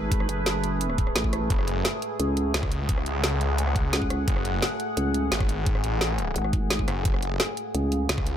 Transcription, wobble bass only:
Already playing: G#1
0.29 F#1
1.16 A1
2.20 C#2
3.93 C#2
4.97 C#2
6.36 G#1
7.75 C#2

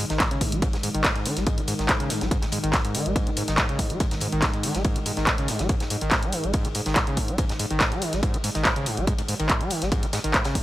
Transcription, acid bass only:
0.10 D#3
0.20 G#2
0.31 C#3
0.41 G#2
0.52 G#3
0.62 G#2
0.73 G#2
0.83 G#2
0.94 D#3
1.05 G#2
1.16 G#2
1.26 D#3
1.37 G#3
1.47 G#2
1.58 G#3
1.68 G#2
1.79 D#3
1.89 G#2
2.00 C#3
2.10 G#2
2.21 G#3
2.31 G#2
2.42 G#2
2.52 G#2
2.63 D#3
2.73 G#2
2.85 G#2
2.95 D#3
3.06 G#3
3.16 G#2
3.27 G#3
3.37 G#2
3.48 D#3
3.58 G#2
3.69 C#3
3.79 G#2
3.90 G#3
4.00 G#2
4.11 G#2
4.21 G#2
4.33 D#3
4.43 G#2
4.54 G#2
4.64 D#3
4.75 G#3
4.85 G#2
4.96 G#3
5.06 G#2
5.17 D#3
5.27 G#2
5.38 C#3
5.48 G#2
5.59 G#3
5.69 G#2
5.81 G#2
5.91 G#2
6.02 D#3
6.12 G#2
6.23 G#3
6.33 D#3
6.44 G#3
6.54 G#2
6.65 G#3
6.75 G#2
6.86 D#3
6.96 G#2
7.07 C#3
7.17 G#2
7.28 G#3
7.39 G#2
7.50 G#2
7.60 G#2
7.71 D#3
7.81 G#2
7.92 G#3
8.02 D#3
8.13 G#3
8.23 G#2
8.34 G#3
8.44 G#2
8.55 D#3
8.65 G#2
8.76 C#3
8.86 G#2
8.97 G#3
9.07 G#2
9.18 G#2
9.29 G#2
9.40 D#3
9.50 G#2
9.61 G#3
9.71 D#3
9.82 G#3
9.92 G#2
10.03 G#3
10.13 G#2
10.24 D#3
10.34 G#2
10.45 C#3
10.55 G#2

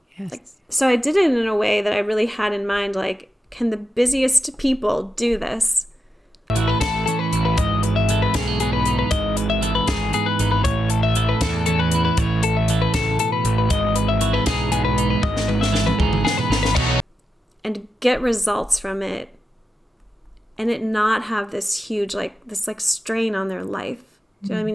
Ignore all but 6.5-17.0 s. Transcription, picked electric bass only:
Already playing: A1
6.81 A1
7.33 A1
7.58 G#1
8.35 B1
9.11 G#1
9.88 G#1
10.39 G#1
10.65 A1
11.42 E2
12.18 A1
12.94 A1
13.44 A1
13.70 G#1
14.47 B1
15.23 G#1
16.00 G#1
16.50 G#1
16.76 B1

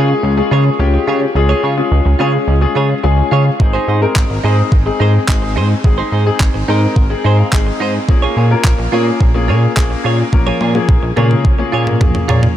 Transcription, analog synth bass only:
Already playing: C#3
0.23 C#2
0.51 C#3
0.79 C#2
1.07 C#3
1.35 C#2
1.63 C#3
1.92 C#2
2.06 C#2
2.20 C#3
2.48 C#2
2.76 C#3
3.04 C#2
3.32 C#3
3.60 G#1
3.88 G#2
4.16 G#1
4.30 G#1
4.44 G#2
4.72 G#1
5.00 G#2
5.28 G#1
5.56 G#2
5.84 G#1
6.12 G#2
6.40 G#1
6.55 G#1
6.69 G#2
6.96 G#1
7.25 G#2
7.53 G#1
7.81 G#2
8.09 A#1
8.37 A#2
8.64 A#1
8.79 A#1
8.93 A#2
9.20 A#1
9.49 A#2
9.77 A#1
10.05 A#2
10.33 A#1
10.61 A#2
10.89 A#1
11.03 A#1
11.17 A#2
11.45 A#1
11.73 A#2
12.01 A#1
12.29 A#2

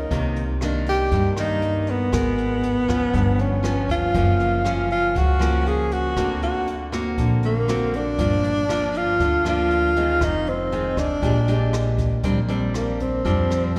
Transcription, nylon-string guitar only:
0.11 C3 D#3 A#3
0.62 D#3 A#3 D4
1.12 G2
1.38 D#3 A#3
2.12 G#3 B3 F#4 A#4
2.88 F3 B3 C#4
3.13 G2
3.63 F3 B3 C#4
4.14 F#2 F3 A#3 C#4
4.65 F3 A#3 C#4
5.15 C#3
5.39 F3 A#3 C#4
6.17 D3 A#3 C4 F#4
6.92 A#3 C4 F#4
7.18 D3
7.69 A#3 C4 F#4
8.19 G2 F3 A#3 D4
8.70 F3 A#3 D4
9.21 D3
9.45 F3 A#3 D4
9.97 D#3 G#3 C4
10.22 F2
10.72 D#3 G#3 C4
11.22 A#2 G#3 D4 G4
11.48 G#3 D4 G4
12.23 A#2 G3 C4 D4
12.48 G3 C4 D4
13.25 F3 G3 C4 D4

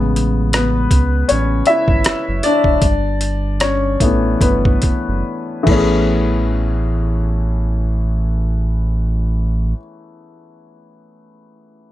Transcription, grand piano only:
Already playing: C#3 G#3 B3
0.54 B3 B4
1.28 C#4 C#5
1.67 E4 E5
2.44 D4 D5
3.61 C#4 C#5
4.01 E3 A3 B3
4.41 B3 B4
5.63 E3 A3
5.68 B3 C#4
5.73 G#4

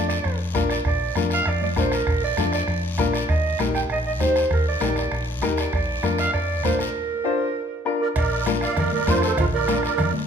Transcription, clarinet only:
0.09 D5
0.71 D5
0.87 D5
1.34 F5
1.48 D5
1.63 D5
1.80 C5
1.94 A#4
2.24 D5
2.54 D5
3.14 D5
3.30 D#5
3.75 G5
3.92 D#5
4.06 D#5
4.22 C5
4.53 A#4
4.68 D5
4.98 D5
5.61 D5
5.75 D5
6.20 F5
6.33 D5
6.65 C5
6.80 A#4
8.01 A#4
8.18 A#4
8.63 D5
8.79 A#4
8.94 A#4
9.09 F4
9.25 A4
9.40 F4
9.55 A#4
9.86 A#4

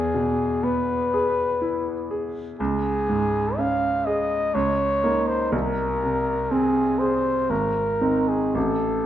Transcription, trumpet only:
Already playing: G#4
0.63 B4
2.59 G#4
3.57 F5
4.05 D#5
4.55 C#5
5.28 C5
5.54 A#4
6.52 G#4
6.99 C5
7.50 A#4
8.28 G#4
8.56 A4

